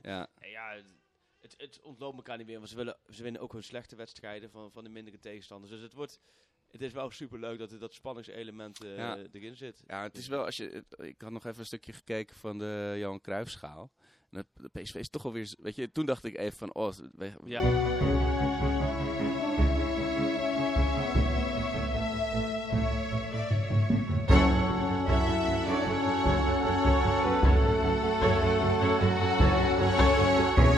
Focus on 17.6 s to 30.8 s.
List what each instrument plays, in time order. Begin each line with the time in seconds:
Already playing: french horn section F#4, violin section D5 F#5
17.61 double bass section B1, cello section B2, viola section B3, taiko
17.81 cello section B2, viola section B3
18.00 double bass section C#2, cello section C#3, viola section G#3, french horn section C#4, violin section C#5, taiko
18.20 cello section C#3, viola section G#3
18.40 double bass section C#2, cello section C#3, viola section G#3
18.60 cello section C#3, viola section G#3, taiko
18.80 double bass section C#2, cello section C#3, viola section G#3, french horn section E4, violin section E5
18.99 cello section C#3, viola section G#3
19.18 double bass section C#2, cello section C#3, viola section G#3
19.41 french horn section D4
19.57 double bass section C#2, cello section C#3, viola section G#3, french horn section E4, taiko
19.76 cello section C#3, viola section G#3
19.96 double bass section C#2, cello section C#3, viola section G#3
20.16 cello section C#3, viola section G#3
20.37 french horn section C#4
20.55 cello section C#3, viola section G#3
20.74 double bass section C#2, cello section C#3, viola section G#3, taiko
20.95 cello section C#3, viola section G#3, french horn section B3
21.14 double bass section A1, cello section A2, viola section A3, french horn section B3, taiko
21.33 cello section A2, viola section A3
21.53 double bass section A1, cello section A2, viola section A3
21.73 cello section A2, viola section A3, taiko
21.93 double bass section A1, cello section A2, viola section A3, french horn section A3, violin section E5
22.12 cello section A2, viola section A3
22.32 double bass section A1, cello section A2, viola section A3
22.71 double bass section A1, cello section A2, viola section A3, violin section C#5, taiko
22.92 cello section A2, viola section A3
23.11 double bass section A1, cello section A2, viola section A3
23.30 cello section A2, viola section A3, violin section D5
23.51 violin section C#5, taiko low-mid
23.69 cello section A2, viola section A3, taiko low-mid
23.89 double bass section A1, cello section A2, viola section A3, taiko high
24.09 cello section A2, viola section A3, taiko low
24.28 double bass section F#1, cello section F#2, timpani F#2, trombone section F#3 C#4, french horn section C#4, viola section A4 C#5, trumpet A4, violin section C#5 F#5, taiko
24.49 cello section F#2, viola section A4, taiko low-mid
24.69 double bass section F#1, cello section F#2, viola section F#4 A4
24.88 cello section F#2, viola section A4
25.07 double bass section F#1, cello section F#2, french horn section E4, viola section A4 C#5, violin section E5, taiko
25.28 cello section F#2, viola section A4
25.47 double bass section F#1, cello section F#2, viola section F#4 A4
25.67 cello section F#2, french horn section D4, viola section A4 C#5, violin section D5
25.85 double bass section F#1, cello section F#2, french horn section C#4, viola section A4, violin section C#5
26.06 cello section F#2, viola section F#4 A4
26.25 double bass section F#1, cello section F#2, viola section A4 C#5, taiko
26.46 cello section F#2, viola section A4
26.64 double bass section F#1, cello section F#2, french horn section C#4, viola section F#4 A4, violin section C#5
26.84 cello section F#2, viola section A4 C#5, taiko
27.03 double bass section F#1, cello section F#2, viola section A4
27.23 cello section F#2, french horn section B3, viola section F#4 A4, violin section B4
27.43 double bass section F#1, cello section F#2, trombone section F#3 C#4, french horn section A3, viola section A4 C#5, violin section A4 F#5, trumpet A4, taiko
27.63 cello section F#2, viola section A4, taiko low-mid
27.82 double bass section F#1, cello section F#2, viola section F#4 A4
28.01 cello section F#2, viola section A4
28.22 double bass section F#1, cello section F#2, viola section A4 C#5, taiko
28.41 cello section F#2, viola section A4
28.61 double bass section F#1, cello section F#2, viola section F#4 A4
28.80 cello section F#2, viola section A4 C#5
29.00 double bass section F#1, cello section F#2, french horn section F#3, violin section F#4, viola section A4
29.20 cello section F#2, viola section F#4 A4
29.39 double bass section F#1, cello section F#2, viola section A4 C#5, taiko
29.59 cello section F#2, viola section A4
29.78 double bass section F#1, cello section F#2, french horn section C#4, viola section F#4 A4, violin section C#5
29.98 cello section F#2, viola section A4 C#5, taiko
30.17 double bass section F#1, cello section F#2, viola section A4
30.37 cello section F#2, viola section F#4 A4
30.56 double bass section E1, cello section E2, trombone section E3, french horn section C#4, viola section G#4 C#5, trumpet G#4, violin section C#5 G#5, taiko